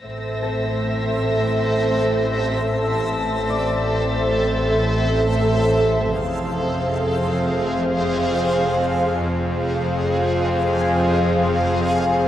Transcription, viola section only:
0.03 C4 A4
3.11 C4 A4
6.19 C4 G#4
9.27 C4 G#4

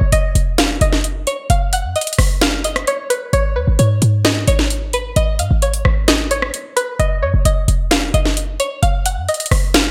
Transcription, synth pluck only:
0.12 D#5
0.58 F5
0.81 D#5
1.27 C#5
1.50 F5
1.73 F#5
1.96 D#5
2.41 F5
2.65 D#5
2.88 C#5
3.10 B4
3.33 C#5
3.56 B4
3.79 C#5
4.25 D#5
4.48 C#5
4.94 B4
5.16 D#5
5.39 F5
5.62 C#5
6.08 D#5
6.31 C#5
6.76 B4
6.99 D#5
7.22 C#5
7.45 D#5
7.91 F5
8.14 D#5
8.60 C#5
8.82 F5
9.06 F#5
9.29 D#5
9.74 F5

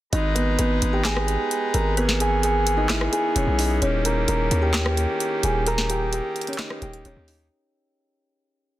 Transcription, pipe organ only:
0.13 G#3 D#4 B4 A#5
1.97 E3 B3 C#4 G#4
3.82 D#3 A#3 G4
5.67 D#4

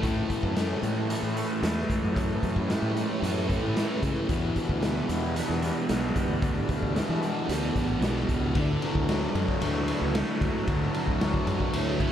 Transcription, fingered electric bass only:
0.03 A2
0.43 F#2
0.83 A2
1.23 A2
1.62 E2
2.02 F#2
2.43 F#2
2.82 A2
3.22 F#2
3.62 A2
4.03 C#3
4.29 E2
4.69 D2
5.09 E2
5.49 E2
5.90 B1
6.29 D2
6.69 D2
7.09 E3
7.49 D2
7.75 A1
8.01 B1
8.29 C#2
8.56 D2
8.95 D2
9.35 F#2
9.61 D2
10.01 C#2
10.41 D2
10.67 D2
11.08 D2
11.47 F#2
11.73 D2

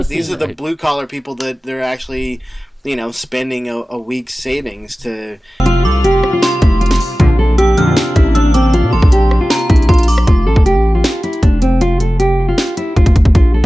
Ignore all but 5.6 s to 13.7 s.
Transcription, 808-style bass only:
Already playing: F1
5.85 C2
6.04 F1
6.62 F1
7.20 A#1
8.16 A1
8.83 A#2
8.93 A1
9.02 A#1
9.70 A#1
9.89 A#1
10.27 F1
10.47 A1
10.56 F1
10.75 A1
11.43 F1
12.96 F1
13.06 F1
13.16 F1
13.25 F1
13.35 A#1

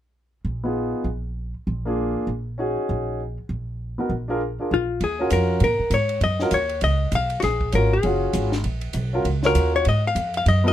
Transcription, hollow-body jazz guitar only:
4.74 F4
5.04 G#4
5.33 A#4
5.64 A#4
5.94 C#5
6.24 D#5
6.54 C#5
6.84 D#5
7.15 F5
7.40 F#4 G#4
7.75 A#4
7.93 G#4
9.46 A#4
9.76 C#5
9.89 D#5
10.07 F5
10.37 F5
10.48 D#5
10.68 D#5

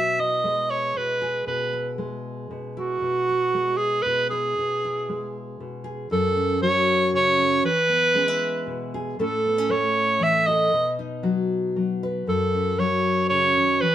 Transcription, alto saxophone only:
Already playing: E5
0.20 D#5
0.70 C#5
0.97 B4
1.47 B4
2.77 F#4
3.77 G#4
4.02 B4
4.30 G#4
6.12 A4
6.62 C#5
7.15 C#5
7.65 B4
9.19 A4
9.71 C#5
10.23 E5
10.47 D#5
12.29 A4
12.79 C#5
13.29 C#5
13.81 B4

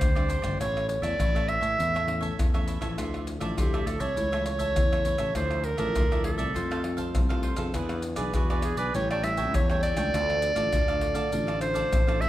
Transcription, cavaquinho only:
Already playing: G4 C5 D5
0.15 G4 C5 D5
0.28 D4 G4 C5 D5
0.42 G4 C5 D5
0.60 E4 A4 C#5 E5
0.89 muted cavaquinho stroke
1.02 A4 C#5 E5
1.19 E4 A4 C#5 E5
1.35 A4 C#5 E5
1.61 A4 C#5 E5
1.79 E4 A4 C#5 E5
1.95 A4 C#5 E5
2.07 muted cavaquinho stroke
2.21 A4 C#5 E5
2.54 A4 C#5 E5
2.67 E4 A4 C#5 E5
2.81 A4 C#5 E5
2.98 F4 A4 D5 E5
3.27 muted cavaquinho stroke
3.40 A4 D5 E5
3.57 F4 A4 D5 E5
3.74 A4 D5 E5
4.00 A4 D5 E5
4.16 E4 A4 C#5 E5
4.32 A4 C#5 E5
4.46 muted cavaquinho stroke
4.59 A4 C#5 E5
4.92 A4 C#5 E5
5.05 E4 A4 C#5 E5
5.18 A4 C#5 E5
5.35 F4 A4 D5 E5
5.65 muted cavaquinho stroke
5.77 A4 D5 E5
5.95 F4 A4 D5 E5
6.11 A4 D5 E5
6.38 A4 D5 E5
6.54 F4 A4 C5 F5
6.71 A4 C5 F5
6.84 muted cavaquinho stroke
6.97 A4 C5 F5
7.29 A4 C5 F5
7.42 F4 A4 C5 F5
7.56 A4 C5 F5
7.74 E4 G#4 B4 D5
8.03 muted cavaquinho stroke
8.16 G#4 B4 D5
8.35 E4 G#4 B4 D5
8.50 G#4 B4 D5
8.77 G#4 B4 D5
8.94 G4 A4 C#5 G5
9.11 A4 C#5 G5
9.23 muted cavaquinho stroke
9.37 A4 C#5 G5
9.70 A4 C#5 G5
9.83 G4 A4 C#5 G5
9.97 A4 C#5 G5
10.15 D4 A4 D5 F5
10.43 muted cavaquinho stroke
10.55 A4 D5 F5
10.73 D4 A4 D5 F5
10.88 A4 D5 F5
11.14 A4 D5 F5
11.32 D4 A4 D5 F5
11.47 A4 D5 F5
11.61 muted cavaquinho stroke
11.74 A4 D5 F5
12.07 A4 D5 F5
12.21 D4 A4 D5 F5

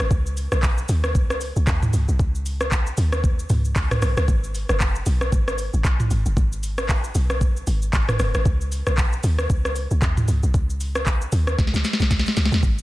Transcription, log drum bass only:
0.11 C#2
0.52 B1
0.89 D#2
1.15 C#2
1.56 C#2
1.67 D#2
1.93 C#2
2.08 B1
2.19 C#2
2.98 D#2
3.50 C#2
3.76 C#2
4.02 B1
4.17 C#2
4.28 G#1
4.69 F#1
5.06 B1
5.32 G#1
5.74 G#1
5.84 B1
6.11 G#1
6.26 F#1
6.37 G#1
7.15 B1
7.67 G#1
7.93 G#1
8.19 F#1
8.35 G#1
8.45 C#2
8.87 B1
9.24 D#2
9.50 C#2
9.91 C#2
10.02 D#2
10.28 C#2
10.43 B1
10.54 C#2
11.32 D#2
11.59 C#2
11.74 C#2
12.00 B1
12.11 C#2
12.37 C#2
12.52 D#2
12.63 G#1

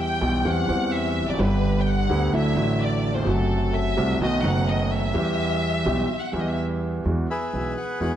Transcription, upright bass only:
Already playing: E2
0.21 B1
0.45 E2
0.69 E2
1.22 E1
1.27 F1
1.34 F#1
1.39 G1
2.09 D2
2.33 D2
2.56 A1
3.26 F#1
3.97 C2
4.20 B1
4.44 F#1
5.14 E2
5.85 B1
6.33 E2
7.05 E2
7.53 B1
8.00 E2

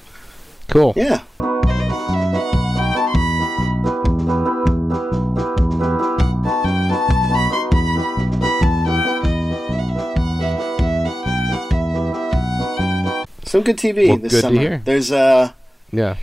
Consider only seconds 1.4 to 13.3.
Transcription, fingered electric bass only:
1.63 B1
2.09 F#2
2.53 B1
3.14 E2
3.58 B1
4.04 E2
4.65 E2
5.12 B1
5.56 E2
6.18 B1
6.64 F#2
7.08 B1
7.72 E2
8.17 B1
8.61 E2
9.23 E2
9.69 B1
10.16 E2
10.79 E2
11.26 B1
11.72 E2
12.33 B1
12.79 F#2

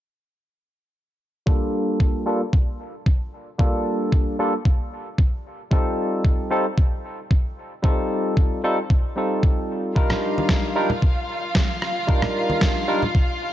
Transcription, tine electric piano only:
1.46 G3 A#3 D4 F4 A4
2.25 G3 A#3 D4 F4 A4
3.58 G3 A#3 D4 F4 A4
4.39 G3 A#3 D4 F4 A4
5.71 G3 C4 D#4 F4 A4
6.50 G3 C4 D#4 F4 A4
7.83 G3 C4 D#4 F4 A4
8.63 G3 C4 D#4 F4 A4
9.16 G3 C4 D#4 F4 A4
9.95 G3 D4 D#4 F4 A#4
10.75 G3 D4 D#4 F4 A#4
12.07 G3 D4 D#4 F4 A#4
12.88 G3 D4 D#4 F4 A#4

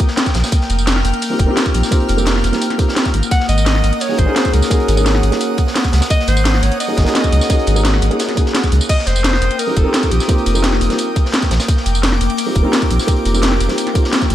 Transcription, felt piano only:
1.30 A#3 C4 D#4 F4 G4
1.46 A#3 C4 D#4 F4
1.50 G4
1.91 A#3 C4 D#4 F4 G4
2.17 A#3 C4 D#4 F4 G4
2.52 A#3 C4 D#4 F4 G4
2.78 A#3 C4 D#4 F4 G4
4.09 A#3 C#4 D#4 F#4 G#4
4.25 A#3 C#4 D#4 F#4
4.29 G#4
4.70 A#3 C#4 D#4 F#4 G#4
4.96 A#3 C#4 D#4 F#4 G#4
5.31 A#3 C#4 D#4 F#4 G#4
6.88 A#3 C#4 D#4 F#4 G#4
7.04 A#3 C#4 D#4 F#4
7.09 G#4
7.49 A#3 C#4 D#4 F#4 G#4
7.75 A#3 C#4 D#4 F#4 G#4
8.10 A#3 C#4 D#4 F#4 G#4
8.35 A#3 C#4 D#4 F#4
8.39 G#4
9.67 A#3 C4 D#4 F4 G4
9.83 A#3 C4 D#4 F4
9.88 G4
10.28 A#3 C4 D#4 F4 G4
10.54 A#3 C4 D#4 F4 G4
10.89 A#3 C4 D#4 F4 G4
12.46 A#3 C4 D#4 F4 G4
12.62 A#3 C4 D#4 F4
12.67 G4
13.07 A#3 C4 D#4 F4 G4
13.33 A#3 C4 D#4 F4 G4
13.68 A#3 C4 D#4 F4 G4
13.94 A#3 C4 D#4 F4 G4

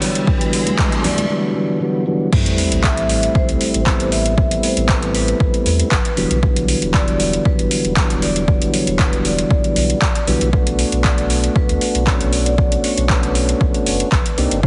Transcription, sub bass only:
2.72 A1
3.49 C2
3.74 A1
4.00 A1
4.77 A1
5.40 A1
5.66 E2
5.92 A1
6.17 E1
6.31 B1
6.82 E1
7.59 G1
7.85 E1
8.10 E1
8.87 E1
9.51 E1
9.76 B1
10.28 B1
10.41 B1
10.92 B1
11.69 D2
11.95 B1
12.21 B1
12.97 B1
13.61 B1
13.86 F#1
14.12 B1
14.38 C2
14.51 G1

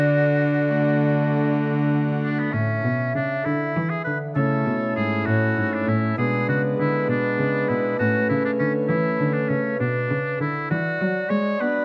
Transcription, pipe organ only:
Already playing: D3
0.69 A3 D4 F#4
2.54 A2
2.84 B2
3.15 C#3
3.44 D3
3.75 E3
4.06 D3
4.36 C#3 A3 C#4 E4
4.66 B2
4.96 G#2
5.26 A2
5.57 G#2
5.87 A2
6.17 B2 G#3 B3 D4
6.48 C#3
6.78 D3
7.09 B2
7.39 C#3
7.69 B2
7.99 A2 A3 C#4
8.29 C#3
8.60 D3
8.90 E3
9.19 D3
9.50 C#3
9.80 B2
10.10 C#3
10.40 D3
10.71 E3
11.00 F#3
11.30 G#3
11.60 B3 D4 F#4

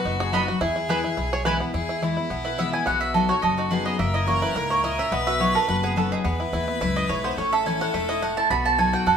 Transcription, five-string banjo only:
Already playing: B3 B4
0.05 D#4
0.20 G#4
0.33 F#4
0.48 F#4
0.61 E4
0.76 E4
0.90 B4
1.04 E4
1.17 E4
1.33 C#5
1.45 B4
1.60 B3
1.74 E4
1.89 E4
2.03 E4
2.17 E4
2.30 B3
2.45 E4
2.59 B3
2.73 E4
2.86 B3
3.14 A4
3.29 F#4
3.44 A4
3.58 D#4
3.72 F#4
3.86 B3
3.99 A#3
4.14 E4
4.28 A#3
4.42 E4
4.56 E4
4.70 A#3
4.84 E4
4.99 C#4
5.12 B3
5.27 F#4
5.40 B3
5.55 A4
5.68 F#4
5.84 B3
5.97 F#4
6.12 D#4
6.24 B3
6.40 E4
6.53 E4
6.68 E4
6.81 E4
6.97 E4
7.10 E4
7.24 B3
7.38 C#4
7.53 A4
7.67 E4
7.81 C#4
7.94 A3
8.09 E4
8.22 A3
8.37 E4
8.51 B3
8.79 A4
8.93 F#4
9.07 A4

